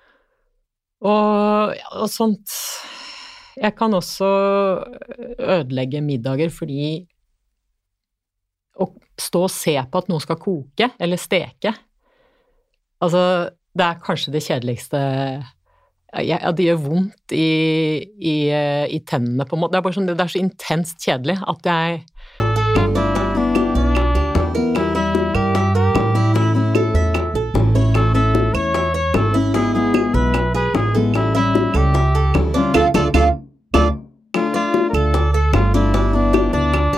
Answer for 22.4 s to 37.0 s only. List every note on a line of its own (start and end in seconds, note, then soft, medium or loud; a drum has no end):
22.40 22.72 A1 medium
22.40 22.53 A4 loud
22.40 22.55 D5 medium
22.56 22.95 A4 medium
22.56 22.75 A4 loud
22.75 23.69 G1 medium
22.75 22.94 D3 soft
22.75 22.95 A3 soft
22.75 22.95 D4 soft
22.75 22.94 F4 medium
22.75 22.86 F4 medium
22.75 high bongo medium
22.75 low bongo medium
22.75 claves medium
22.95 23.15 A3 medium
22.95 23.14 D4 medium
22.95 23.15 D4 medium
22.95 23.39 E4 medium
22.95 23.15 F4 medium
23.15 23.34 G3 medium
23.15 23.35 B3 medium
23.15 23.54 D4 medium
23.15 23.34 E4 medium
23.15 high bongo medium
23.35 23.95 B3 medium
23.35 23.76 D4 medium
23.35 23.96 E4 medium
23.55 23.75 G4 medium
23.55 high bongo medium
23.55 claves medium
23.75 24.12 B1 medium
23.75 24.52 D4 medium
23.75 24.14 D5 medium
23.75 high bongo soft
23.95 muted steel-string acoustic guitar stroke medium
23.95 high bongo medium
23.95 claves medium
24.15 24.34 D2 medium
24.15 24.54 G4 medium
24.15 high bongo soft
24.35 25.29 E2 medium
24.35 24.54 G3 soft
24.35 24.54 B3 soft
24.35 24.54 E4 medium
24.35 high bongo medium
24.35 low bongo medium
24.55 24.75 B3 medium
24.55 24.74 E4 medium
24.55 24.94 A#4 medium
24.55 high bongo soft
24.75 24.94 E3 medium
24.75 24.94 G3 medium
24.75 24.94 E4 medium
24.75 high bongo medium
24.75 claves medium
24.95 25.54 G3 medium
24.95 25.55 E4 medium
24.95 25.36 E4 medium
24.95 25.34 E5 medium
25.15 high bongo medium
25.34 25.90 G2 medium
25.34 25.74 G4 loud
25.34 25.54 A#4 medium
25.34 claves medium
25.55 25.74 E5 medium
25.55 muted steel-string acoustic guitar stroke medium
25.55 high bongo medium
25.75 26.31 G4 medium
25.75 26.14 A#4 medium
25.94 26.88 A2 medium
25.94 26.14 E3 soft
25.94 26.14 G3 soft
25.94 26.14 E4 soft
25.94 high bongo medium
25.94 low bongo medium
25.94 claves medium
26.15 26.34 G3 medium
26.15 26.34 E4 medium
26.34 26.54 E3 medium
26.34 26.54 A3 medium
26.34 26.54 C#4 medium
26.34 26.53 E4 medium
26.34 26.74 E4 medium
26.34 26.53 E4 medium
26.34 high bongo medium
26.55 27.15 A3 medium
26.55 27.16 C#4 medium
26.55 27.16 E4 medium
26.55 26.76 E4 medium
26.75 27.35 A4 medium
26.75 26.94 A4 medium
26.75 high bongo medium
26.75 claves medium
26.94 27.31 E2 medium
26.94 27.34 E5 medium
26.94 high bongo soft
27.14 muted steel-string acoustic guitar stroke medium
27.14 high bongo medium
27.14 claves medium
27.34 27.53 A#1 medium
27.34 27.74 A4 medium
27.34 high bongo soft
27.54 28.48 A1 medium
27.54 27.74 E3 soft
27.54 27.74 A3 soft
27.54 27.74 C#4 soft
27.54 27.74 E4 soft
27.54 high bongo medium
27.54 low bongo medium
27.75 27.94 A3 medium
27.75 27.94 C#4 medium
27.75 27.94 E4 medium
27.75 28.14 C#5 medium
27.75 high bongo soft
27.94 28.14 E3 medium
27.94 28.14 A3 medium
27.94 28.14 C#4 medium
27.94 28.13 E4 medium
27.94 28.14 A4 medium
27.94 high bongo medium
27.94 claves medium
28.14 28.74 A3 soft
28.14 28.74 C#4 medium
28.14 28.75 E4 medium
28.14 28.56 A4 medium
28.14 28.53 E5 medium
28.35 high bongo medium
28.54 29.10 E2 medium
28.54 28.94 C#5 loud
28.54 28.74 C#5 medium
28.54 claves medium
28.74 28.94 E5 medium
28.74 muted steel-string acoustic guitar stroke medium
28.74 high bongo medium
28.94 29.33 C#5 medium
28.94 29.16 C#5 loud
29.14 30.08 G#1 medium
29.14 29.33 E3 soft
29.14 29.34 A3 soft
29.14 29.34 C#4 soft
29.14 29.33 E4 soft
29.14 29.35 A4 medium
29.14 high bongo medium
29.14 low bongo medium
29.14 claves medium
29.34 29.54 A3 medium
29.34 29.54 C#4 medium
29.34 29.53 E4 medium
29.34 29.54 E4 medium
29.54 29.74 D3 medium
29.54 29.74 G#3 medium
29.54 29.74 B3 medium
29.54 29.93 E4 medium
29.54 29.74 E4 medium
29.54 29.74 G#4 medium
29.54 29.73 G#4 medium
29.54 high bongo medium
29.74 30.33 G#3 medium
29.74 30.34 B3 medium
29.74 30.35 E4 medium
29.74 30.16 G#4 medium
29.74 30.34 G#4 medium
29.94 30.14 G#4 medium
29.94 high bongo medium
29.94 claves medium
30.14 30.70 B1 medium
30.14 30.54 B4 loud
30.14 30.53 E5 medium
30.14 high bongo soft
30.34 muted steel-string acoustic guitar stroke medium
30.34 high bongo medium
30.34 claves medium
30.54 30.93 G#4 medium
30.54 30.76 B4 medium
30.54 high bongo soft
30.74 31.68 A1 medium
30.74 30.94 G#3 soft
30.74 30.94 B3 soft
30.74 30.94 E4 soft
30.74 30.95 G#4 medium
30.74 30.93 G#4 medium
30.74 high bongo medium
30.74 low bongo medium
30.95 31.14 G#3 medium
30.95 31.14 B3 medium
30.95 31.14 E4 medium
30.95 31.14 G#4 medium
30.95 31.33 A4 medium
30.95 high bongo soft
31.14 31.34 E3 medium
31.14 31.34 G3 medium
31.14 31.34 C#4 medium
31.14 31.34 E4 medium
31.14 31.33 E4 medium
31.14 high bongo medium
31.14 claves medium
31.35 31.93 G3 medium
31.35 31.93 C#4 medium
31.35 31.94 E4 medium
31.35 31.78 E4 medium
31.35 31.73 E5 medium
31.55 high bongo medium
31.74 32.30 C#2 medium
31.74 32.36 G4 loud
31.74 31.94 A4 medium
31.74 claves medium
31.94 32.14 E5 medium
31.94 muted steel-string acoustic guitar stroke medium
31.94 high bongo medium
32.15 32.53 A4 medium
32.34 32.71 D2 medium
32.34 32.54 E3 soft
32.34 32.54 G3 soft
32.34 32.54 C#4 soft
32.34 32.54 E4 medium
32.34 high bongo medium
32.34 low bongo medium
32.34 claves medium
32.54 32.74 G3 medium
32.54 32.74 C#4 medium
32.54 32.74 D4 medium
32.54 32.74 E4 medium
32.54 32.74 F4 medium
32.74 32.89 D2 medium
32.74 32.87 A3 medium
32.74 32.87 D4 medium
32.74 32.87 F4 medium
32.74 32.87 A4 medium
32.74 32.85 A4 medium
32.74 32.87 D5 medium
32.74 low bongo medium
32.74 claves medium
32.94 33.09 D2 loud
32.94 33.07 A3 medium
32.94 33.07 D4 medium
32.94 33.07 F4 medium
32.94 33.07 A4 medium
32.94 33.04 A4 medium
32.94 33.07 D5 loud
32.94 low bongo medium
32.94 claves medium
33.13 33.29 D2 medium
33.13 33.27 A3 loud
33.13 33.27 D4 medium
33.13 33.27 F4 medium
33.13 33.27 A4 medium
33.13 33.24 A4 medium
33.13 33.27 D5 medium
33.13 low bongo loud
33.13 claves medium
33.73 33.89 D2 medium
33.73 33.87 A3 medium
33.73 33.87 D4 medium
33.73 33.87 F4 loud
33.73 33.87 F4 medium
33.73 33.87 A4 medium
33.73 33.84 A4 medium
33.73 33.87 D5 medium
33.73 low bongo loud
33.73 claves medium
34.34 34.53 D3 medium
34.34 34.54 A3 medium
34.34 34.54 D4 medium
34.34 34.53 F4 medium
34.34 high bongo medium
34.34 claves medium
34.54 35.14 A3 medium
34.54 35.14 D4 medium
34.54 35.13 F4 medium
34.54 34.85 F4 medium
34.54 34.93 D5 medium
34.74 high bongo medium
34.89 34.96 A#4 medium
34.93 35.50 D2 medium
34.93 35.14 A4 medium
34.93 35.32 A4 medium
34.93 claves medium
35.14 35.33 D5 medium
35.14 muted steel-string acoustic guitar stroke medium
35.14 high bongo medium
35.33 35.52 A4 medium
35.33 35.73 A4 medium
35.53 36.47 G1 medium
35.53 35.73 D3 soft
35.53 35.73 A3 soft
35.53 35.74 D4 soft
35.53 35.73 F4 medium
35.53 high bongo medium
35.53 low bongo medium
35.53 claves medium
35.74 35.93 A3 medium
35.74 35.93 D4 medium
35.74 35.94 D4 medium
35.74 36.16 E4 medium
35.74 35.93 F4 medium
35.94 36.13 G3 medium
35.94 36.13 B3 medium
35.94 36.33 D4 medium
35.94 36.12 E4 medium
35.94 high bongo medium
36.13 36.73 B3 medium
36.13 36.52 D4 medium
36.13 36.74 E4 medium
36.33 36.53 G4 medium
36.33 high bongo medium
36.33 claves medium
36.53 36.90 D2 medium
36.53 36.97 D4 loud
36.53 36.92 D5 medium
36.53 high bongo soft
36.74 muted steel-string acoustic guitar stroke medium
36.74 high bongo medium
36.74 claves medium
36.93 36.97 D2 medium
36.93 36.97 G4 medium
36.93 high bongo soft